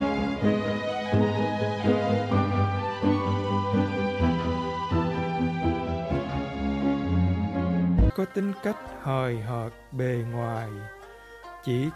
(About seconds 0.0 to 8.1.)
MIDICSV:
0, 0, Header, 1, 9, 480
1, 0, Start_track
1, 0, Tempo, 472441
1, 432, Time_signature, 4, 2, 24, 8
1, 8230, End_track
2, 0, Start_track
2, 0, Title_t, "Felt piano"
2, 0, Program_c, 0, 0
2, 0, Control_c, 0, 64, 127
2, 0, Note_on_c, 0, 83, 39
2, 153, Note_off_c, 0, 83, 0
2, 451, Control_c, 0, 64, 0
2, 634, Control_c, 0, 64, 127
2, 2351, Note_on_c, 0, 86, 51
2, 2372, Control_c, 0, 64, 0
2, 2525, Control_c, 0, 64, 127
2, 3751, Note_off_c, 0, 86, 0
2, 4293, Control_c, 0, 64, 0
2, 4431, Control_c, 0, 64, 127
2, 4999, Note_on_c, 0, 88, 34
2, 6211, Control_c, 0, 64, 0
2, 6361, Control_c, 0, 64, 127
2, 6395, Note_off_c, 0, 88, 0
2, 8132, Control_c, 0, 64, 0
2, 8230, End_track
3, 0, Start_track
3, 0, Title_t, "Violin section"
3, 0, Program_c, 1, 48
3, 0, Note_on_c, 1, 80, 81
3, 190, Note_off_c, 1, 80, 0
3, 434, Note_on_c, 1, 75, 73
3, 879, Note_off_c, 1, 75, 0
3, 904, Note_on_c, 1, 78, 80
3, 1068, Note_off_c, 1, 78, 0
3, 1076, Note_on_c, 1, 80, 71
3, 1225, Note_on_c, 1, 82, 82
3, 1234, Note_off_c, 1, 80, 0
3, 1380, Note_on_c, 1, 80, 82
3, 1388, Note_off_c, 1, 82, 0
3, 1858, Note_on_c, 1, 77, 82
3, 1866, Note_off_c, 1, 80, 0
3, 2345, Note_off_c, 1, 77, 0
3, 2356, Note_on_c, 1, 79, 69
3, 2823, Note_on_c, 1, 81, 83
3, 2834, Note_off_c, 1, 79, 0
3, 2981, Note_on_c, 1, 83, 74
3, 2987, Note_off_c, 1, 81, 0
3, 3143, Note_on_c, 1, 85, 75
3, 3146, Note_off_c, 1, 83, 0
3, 3285, Note_on_c, 1, 83, 72
3, 3304, Note_off_c, 1, 85, 0
3, 3769, Note_off_c, 1, 83, 0
3, 3773, Note_on_c, 1, 79, 77
3, 4252, Note_off_c, 1, 79, 0
3, 4254, Note_on_c, 1, 83, 72
3, 4983, Note_off_c, 1, 83, 0
3, 4986, Note_on_c, 1, 81, 67
3, 5214, Note_on_c, 1, 79, 62
3, 5229, Note_off_c, 1, 81, 0
3, 5941, Note_on_c, 1, 76, 49
3, 5943, Note_off_c, 1, 79, 0
3, 6181, Note_off_c, 1, 76, 0
3, 6192, Note_on_c, 1, 77, 49
3, 7632, Note_off_c, 1, 77, 0
3, 8115, Note_on_c, 1, 83, 46
3, 8230, Note_off_c, 1, 83, 0
3, 8230, End_track
4, 0, Start_track
4, 0, Title_t, "Violin section"
4, 0, Program_c, 2, 48
4, 0, Note_on_c, 2, 68, 52
4, 0, Note_on_c, 2, 77, 54
4, 394, Note_off_c, 2, 68, 0
4, 394, Note_off_c, 2, 77, 0
4, 422, Note_on_c, 2, 75, 55
4, 423, Note_on_c, 2, 71, 56
4, 2309, Note_off_c, 2, 71, 0
4, 2309, Note_off_c, 2, 75, 0
4, 2351, Note_on_c, 2, 71, 53
4, 2352, Note_on_c, 2, 67, 54
4, 6151, Note_off_c, 2, 67, 0
4, 6191, Note_on_c, 2, 73, 33
4, 6192, Note_off_c, 2, 71, 0
4, 6194, Note_on_c, 2, 68, 35
4, 7874, Note_off_c, 2, 73, 0
4, 7876, Note_off_c, 2, 68, 0
4, 8113, Note_on_c, 2, 71, 45
4, 8230, Note_off_c, 2, 71, 0
4, 8230, End_track
5, 0, Start_track
5, 0, Title_t, "Viola section"
5, 0, Program_c, 3, 48
5, 0, Note_on_c, 3, 56, 66
5, 0, Note_on_c, 3, 61, 70
5, 172, Note_off_c, 3, 56, 0
5, 174, Note_off_c, 3, 61, 0
5, 193, Note_on_c, 3, 53, 46
5, 195, Note_on_c, 3, 56, 45
5, 275, Note_off_c, 3, 53, 0
5, 276, Note_off_c, 3, 56, 0
5, 426, Note_on_c, 3, 59, 73
5, 431, Note_on_c, 3, 56, 65
5, 652, Note_off_c, 3, 59, 0
5, 654, Note_off_c, 3, 56, 0
5, 669, Note_on_c, 3, 51, 48
5, 670, Note_on_c, 3, 56, 49
5, 750, Note_off_c, 3, 51, 0
5, 752, Note_off_c, 3, 56, 0
5, 1151, Note_on_c, 3, 59, 74
5, 1152, Note_on_c, 3, 56, 78
5, 1374, Note_off_c, 3, 59, 0
5, 1375, Note_off_c, 3, 56, 0
5, 1392, Note_on_c, 3, 51, 49
5, 1393, Note_on_c, 3, 56, 46
5, 1474, Note_off_c, 3, 51, 0
5, 1474, Note_off_c, 3, 56, 0
5, 1629, Note_on_c, 3, 56, 55
5, 1631, Note_off_c, 3, 56, 0
5, 1631, Note_on_c, 3, 56, 53
5, 1712, Note_off_c, 3, 56, 0
5, 1878, Note_on_c, 3, 59, 72
5, 1880, Note_on_c, 3, 56, 69
5, 2096, Note_off_c, 3, 56, 0
5, 2098, Note_off_c, 3, 59, 0
5, 2108, Note_on_c, 3, 56, 50
5, 2113, Note_on_c, 3, 51, 48
5, 2189, Note_off_c, 3, 56, 0
5, 2194, Note_off_c, 3, 51, 0
5, 2350, Note_on_c, 3, 62, 65
5, 2354, Note_on_c, 3, 59, 61
5, 2574, Note_off_c, 3, 62, 0
5, 2576, Note_off_c, 3, 59, 0
5, 2594, Note_on_c, 3, 55, 40
5, 2594, Note_on_c, 3, 59, 47
5, 2675, Note_off_c, 3, 55, 0
5, 2675, Note_off_c, 3, 59, 0
5, 3071, Note_on_c, 3, 62, 71
5, 3073, Note_on_c, 3, 59, 73
5, 3294, Note_off_c, 3, 62, 0
5, 3296, Note_off_c, 3, 59, 0
5, 3307, Note_on_c, 3, 59, 44
5, 3308, Note_on_c, 3, 55, 50
5, 3388, Note_off_c, 3, 59, 0
5, 3389, Note_off_c, 3, 55, 0
5, 3543, Note_on_c, 3, 59, 44
5, 3544, Note_off_c, 3, 59, 0
5, 3544, Note_on_c, 3, 59, 46
5, 3625, Note_off_c, 3, 59, 0
5, 3787, Note_on_c, 3, 59, 60
5, 3791, Note_on_c, 3, 62, 56
5, 4012, Note_off_c, 3, 59, 0
5, 4015, Note_off_c, 3, 62, 0
5, 4029, Note_on_c, 3, 55, 39
5, 4029, Note_on_c, 3, 59, 37
5, 4110, Note_off_c, 3, 55, 0
5, 4110, Note_off_c, 3, 59, 0
5, 4265, Note_on_c, 3, 59, 55
5, 4266, Note_on_c, 3, 64, 59
5, 4491, Note_off_c, 3, 59, 0
5, 4492, Note_off_c, 3, 64, 0
5, 4511, Note_on_c, 3, 55, 40
5, 4511, Note_on_c, 3, 59, 38
5, 4592, Note_off_c, 3, 55, 0
5, 4592, Note_off_c, 3, 59, 0
5, 4994, Note_on_c, 3, 59, 53
5, 4996, Note_on_c, 3, 64, 50
5, 5216, Note_off_c, 3, 59, 0
5, 5217, Note_off_c, 3, 64, 0
5, 5236, Note_on_c, 3, 59, 39
5, 5238, Note_on_c, 3, 55, 38
5, 5317, Note_off_c, 3, 59, 0
5, 5319, Note_off_c, 3, 55, 0
5, 5478, Note_on_c, 3, 59, 39
5, 5479, Note_off_c, 3, 59, 0
5, 5479, Note_on_c, 3, 59, 36
5, 5560, Note_off_c, 3, 59, 0
5, 5710, Note_on_c, 3, 59, 46
5, 5710, Note_on_c, 3, 64, 53
5, 5934, Note_off_c, 3, 59, 0
5, 5934, Note_off_c, 3, 64, 0
5, 5955, Note_on_c, 3, 59, 31
5, 5957, Note_on_c, 3, 55, 34
5, 6036, Note_off_c, 3, 59, 0
5, 6038, Note_off_c, 3, 55, 0
5, 6197, Note_on_c, 3, 61, 40
5, 6200, Note_on_c, 3, 65, 41
5, 6418, Note_off_c, 3, 61, 0
5, 6419, Note_off_c, 3, 65, 0
5, 6438, Note_on_c, 3, 56, 28
5, 6438, Note_on_c, 3, 61, 26
5, 6519, Note_off_c, 3, 56, 0
5, 6520, Note_off_c, 3, 61, 0
5, 6917, Note_on_c, 3, 61, 47
5, 6917, Note_on_c, 3, 65, 40
5, 7138, Note_off_c, 3, 61, 0
5, 7138, Note_off_c, 3, 65, 0
5, 7159, Note_on_c, 3, 56, 29
5, 7160, Note_on_c, 3, 61, 30
5, 7240, Note_off_c, 3, 56, 0
5, 7241, Note_off_c, 3, 61, 0
5, 7397, Note_on_c, 3, 61, 27
5, 7399, Note_off_c, 3, 61, 0
5, 7399, Note_on_c, 3, 61, 31
5, 7481, Note_off_c, 3, 61, 0
5, 7634, Note_on_c, 3, 65, 41
5, 7635, Note_on_c, 3, 61, 39
5, 7856, Note_off_c, 3, 61, 0
5, 7856, Note_off_c, 3, 65, 0
5, 7869, Note_on_c, 3, 56, 28
5, 7869, Note_on_c, 3, 61, 30
5, 7950, Note_off_c, 3, 61, 0
5, 7951, Note_off_c, 3, 56, 0
5, 8108, Note_on_c, 3, 59, 57
5, 8230, Note_off_c, 3, 59, 0
5, 8230, End_track
6, 0, Start_track
6, 0, Title_t, "Cello section"
6, 0, Program_c, 4, 48
6, 187, Note_on_c, 4, 37, 48
6, 268, Note_off_c, 4, 37, 0
6, 426, Note_on_c, 4, 44, 70
6, 507, Note_off_c, 4, 44, 0
6, 665, Note_on_c, 4, 44, 50
6, 746, Note_off_c, 4, 44, 0
6, 1148, Note_on_c, 4, 44, 74
6, 1229, Note_off_c, 4, 44, 0
6, 1391, Note_on_c, 4, 44, 50
6, 1472, Note_off_c, 4, 44, 0
6, 1628, Note_on_c, 4, 44, 43
6, 1709, Note_off_c, 4, 44, 0
6, 1868, Note_on_c, 4, 44, 63
6, 1949, Note_off_c, 4, 44, 0
6, 2108, Note_on_c, 4, 44, 46
6, 2190, Note_off_c, 4, 44, 0
6, 2351, Note_on_c, 4, 43, 69
6, 2432, Note_off_c, 4, 43, 0
6, 2595, Note_on_c, 4, 43, 45
6, 2676, Note_off_c, 4, 43, 0
6, 3069, Note_on_c, 4, 43, 63
6, 3151, Note_off_c, 4, 43, 0
6, 3305, Note_on_c, 4, 43, 45
6, 3386, Note_off_c, 4, 43, 0
6, 3549, Note_on_c, 4, 43, 43
6, 3630, Note_off_c, 4, 43, 0
6, 3789, Note_on_c, 4, 43, 61
6, 3871, Note_off_c, 4, 43, 0
6, 4025, Note_on_c, 4, 43, 42
6, 4107, Note_off_c, 4, 43, 0
6, 4271, Note_on_c, 4, 40, 58
6, 4352, Note_off_c, 4, 40, 0
6, 4516, Note_on_c, 4, 40, 39
6, 4598, Note_off_c, 4, 40, 0
6, 4987, Note_on_c, 4, 40, 53
6, 5068, Note_off_c, 4, 40, 0
6, 5226, Note_on_c, 4, 40, 36
6, 5308, Note_off_c, 4, 40, 0
6, 5472, Note_on_c, 4, 40, 36
6, 5554, Note_off_c, 4, 40, 0
6, 5718, Note_on_c, 4, 40, 41
6, 5799, Note_off_c, 4, 40, 0
6, 5953, Note_on_c, 4, 40, 32
6, 6035, Note_off_c, 4, 40, 0
6, 6198, Note_on_c, 4, 37, 44
6, 6279, Note_off_c, 4, 37, 0
6, 6438, Note_on_c, 4, 37, 32
6, 6519, Note_off_c, 4, 37, 0
6, 6673, Note_on_c, 4, 37, 40
6, 7119, Note_off_c, 4, 37, 0
6, 7158, Note_on_c, 4, 41, 45
6, 7312, Note_off_c, 4, 41, 0
6, 7325, Note_on_c, 4, 42, 40
6, 7478, Note_off_c, 4, 42, 0
6, 7481, Note_on_c, 4, 44, 37
6, 7633, Note_off_c, 4, 44, 0
6, 7639, Note_on_c, 4, 41, 34
6, 8106, Note_off_c, 4, 41, 0
6, 8117, Note_on_c, 4, 63, 58
6, 8230, Note_off_c, 4, 63, 0
6, 8230, End_track
7, 0, Start_track
7, 0, Title_t, "Detuned saw bass"
7, 0, Program_c, 5, 39
7, 8107, Note_on_c, 5, 32, 59
7, 8230, Note_off_c, 5, 32, 0
7, 8230, End_track
8, 0, Start_track
8, 0, Title_t, "Double bass section"
8, 0, Program_c, 6, 48
8, 8121, Note_on_c, 6, 32, 49
8, 8202, Note_off_c, 6, 32, 0
8, 8230, End_track
9, 0, Start_track
9, 0, Title_t, "Taiko and cinematic ensemble drums"
9, 8113, Note_on_c, 9, 41, 80
9, 8215, Note_off_c, 9, 41, 0
9, 8230, End_track
0, 0, End_of_file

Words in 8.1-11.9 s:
có tính cách hời hợt bề ngoài, chỉ